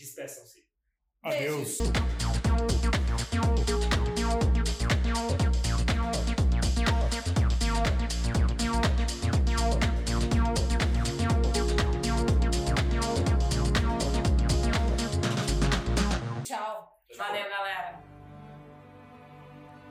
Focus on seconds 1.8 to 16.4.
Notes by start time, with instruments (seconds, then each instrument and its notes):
Already playing: sub bass A#1
1.85 acid bass G#2, closed hi-hat, shaker
1.95 acid bass A#3, kick, snare, clap, closed hi-hat, shaker
2.09 sub bass A#1, closed hi-hat
2.19 acid bass A#2, closed hi-hat, open hi-hat, shaker
2.33 acid bass A#2, snare, closed hi-hat, shaker
2.44 sub bass A#1, acid bass A#3, kick, closed hi-hat, shaker
2.58 closed hi-hat
2.68 acid bass G#2, kick, closed hi-hat, open hi-hat, shaker
2.83 sub bass A#1, acid bass A#3, closed hi-hat, shaker
2.93 kick, snare, clap, closed hi-hat, open hi-hat, shaker
3.08 acid bass A#2, closed hi-hat
3.18 acid bass A#2, snare, closed hi-hat, open hi-hat, shaker
3.31 sub bass F2, acid bass A#3, snare, closed hi-hat, shaker
3.43 kick, closed hi-hat, shaker
3.57 acid bass G#2, open hi-hat
3.67 sub bass A#1, acid bass A#3, digital synth lead G#4, closed hi-hat, open hi-hat, shaker
3.81 snare, closed hi-hat, shaker
3.92 acid bass A#2, kick, snare, clap, closed hi-hat, shaker
4.06 sub bass A#1, acid bass A#2, closed hi-hat
4.16 acid bass A#3, closed hi-hat, open hi-hat, shaker
4.31 closed hi-hat, shaker
4.41 sub bass A#1, acid bass G#2, kick, closed hi-hat, shaker
4.55 acid bass A#3, closed hi-hat
4.66 snare, closed hi-hat, open hi-hat, shaker
4.80 sub bass A#1, acid bass A#2, closed hi-hat, shaker
4.90 acid bass A#2, kick, snare, clap, closed hi-hat, shaker
5.04 acid bass A#3, snare, closed hi-hat
5.15 closed hi-hat, open hi-hat, shaker
5.29 sub bass F2, acid bass G#2, snare, closed hi-hat, shaker
5.39 acid bass A#3, kick, closed hi-hat, shaker
5.53 open hi-hat
5.64 sub bass A#1, acid bass A#2, closed hi-hat, open hi-hat, shaker
5.78 acid bass A#2, closed hi-hat, shaker
5.88 acid bass A#3, kick, snare, clap, closed hi-hat, shaker
6.02 sub bass A#1, closed hi-hat
6.13 acid bass G#2, closed hi-hat, open hi-hat, shaker
6.27 acid bass A#3, snare, closed hi-hat, shaker
6.38 sub bass A#1, kick, closed hi-hat, shaker
6.52 acid bass A#2, closed hi-hat
6.62 acid bass A#2, kick, closed hi-hat, open hi-hat, shaker
6.76 sub bass A#1, acid bass A#3, closed hi-hat, shaker
6.87 kick, snare, clap, closed hi-hat, open hi-hat, shaker
7.01 acid bass G#2, closed hi-hat
7.11 acid bass A#3, snare, closed hi-hat, open hi-hat, shaker
7.26 sub bass F2, snare, closed hi-hat, shaker
7.36 acid bass A#2, kick, closed hi-hat, shaker
7.50 acid bass A#2, open hi-hat
7.61 sub bass G#1, acid bass A#3, closed hi-hat, open hi-hat, shaker
7.74 snare, closed hi-hat, shaker
7.85 acid bass G#2, kick, snare, clap, closed hi-hat, shaker
7.99 sub bass A#1, acid bass A#3, closed hi-hat
8.10 closed hi-hat, open hi-hat, shaker
8.24 acid bass A#2, closed hi-hat, shaker
8.34 sub bass A#1, analog synth pad C#3 A#3 F4, kick, closed hi-hat, shaker
8.49 acid bass A#2, closed hi-hat
8.59 acid bass A#3, snare, closed hi-hat, open hi-hat, shaker
8.73 sub bass A#1, closed hi-hat, shaker
8.84 acid bass G#2, kick, snare, clap, closed hi-hat, shaker
8.98 acid bass A#3, snare, closed hi-hat
9.08 closed hi-hat, open hi-hat, shaker
9.22 sub bass F2, acid bass A#2, snare, closed hi-hat, shaker
9.33 acid bass A#2, kick, closed hi-hat, shaker
9.47 acid bass A#3, open hi-hat
9.58 sub bass A#1, closed hi-hat, open hi-hat, shaker
9.71 acid bass G#2, closed hi-hat, shaker
9.82 acid bass A#3, kick, snare, clap, closed hi-hat, shaker
9.96 sub bass A#1, closed hi-hat
10.07 acid bass A#2, closed hi-hat, open hi-hat, shaker
10.21 acid bass A#2, snare, closed hi-hat, shaker
10.31 sub bass A#1, acid bass A#3, kick, closed hi-hat, shaker
10.45 closed hi-hat
10.55 acid bass G#2, kick, closed hi-hat, open hi-hat, shaker
10.70 sub bass A#1, acid bass A#3, closed hi-hat, shaker
10.80 kick, snare, clap, closed hi-hat, open hi-hat, shaker
10.94 acid bass A#2, closed hi-hat
11.04 acid bass A#2, snare, closed hi-hat, open hi-hat, shaker
11.18 sub bass F2, acid bass A#3, snare, closed hi-hat, shaker
11.29 kick, closed hi-hat, shaker
11.44 acid bass G#2, open hi-hat
11.54 sub bass A#1, acid bass A#3, digital synth lead G#4, closed hi-hat, open hi-hat, shaker
11.68 snare, closed hi-hat, shaker
11.79 acid bass A#2, kick, snare, clap, closed hi-hat, shaker
11.93 sub bass A#1, acid bass A#2, closed hi-hat
12.03 acid bass A#3, closed hi-hat, open hi-hat, shaker
12.17 closed hi-hat, shaker
12.28 sub bass A#1, acid bass G#2, analog synth pad G#3, kick, closed hi-hat, shaker
12.42 acid bass A#3, closed hi-hat
12.52 snare, closed hi-hat, open hi-hat, shaker
12.66 sub bass A#1, acid bass A#2, closed hi-hat, shaker
12.77 acid bass A#2, kick, snare, clap, closed hi-hat, shaker
12.91 acid bass A#3, snare, closed hi-hat
13.02 closed hi-hat, open hi-hat, shaker
13.16 sub bass F2, acid bass G#2, snare, closed hi-hat, shaker
13.26 acid bass A#3, kick, closed hi-hat, shaker
13.40 open hi-hat
13.51 sub bass A#1, acid bass A#2, closed hi-hat, open hi-hat, shaker
13.65 acid bass A#2, closed hi-hat, shaker
13.75 acid bass A#3, kick, snare, clap, closed hi-hat, shaker
13.89 sub bass A#1, closed hi-hat
14.00 acid bass G#2, closed hi-hat, open hi-hat, shaker
14.14 acid bass A#3, snare, closed hi-hat, shaker
14.25 sub bass A#1, kick, closed hi-hat, shaker
14.39 acid bass A#2, closed hi-hat
14.49 acid bass A#2, kick, closed hi-hat, open hi-hat, shaker
14.63 sub bass A#1, acid bass A#3, closed hi-hat, shaker
14.74 kick, snare, clap, closed hi-hat, open hi-hat, shaker
14.88 acid bass G#2, closed hi-hat
14.98 acid bass A#3, snare, closed hi-hat, open hi-hat, shaker
15.12 sub bass F2, closed hi-hat, shaker
15.23 acid bass A#2, snare, closed hi-hat, shaker
15.30 snare, closed hi-hat
15.37 acid bass A#2, snare, closed hi-hat, open hi-hat
15.42 snare, closed hi-hat
15.48 sub bass G#1, acid bass C#3, closed hi-hat, open hi-hat, shaker
15.62 acid bass C#3, snare, closed hi-hat, shaker
15.72 acid bass A#1, snare, clap, closed hi-hat, shaker
15.86 sub bass A#1, acid bass A#2, closed hi-hat
15.97 acid bass G#3, snare, closed hi-hat, open hi-hat, shaker
16.10 acid bass A#2, snare, closed hi-hat, shaker
16.21 acid bass A#2, analog synth pad C#3 A#3 F4, closed hi-hat
16.35 acid bass A#2, closed hi-hat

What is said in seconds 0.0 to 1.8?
Despeçam-se. Beijo, Adeus.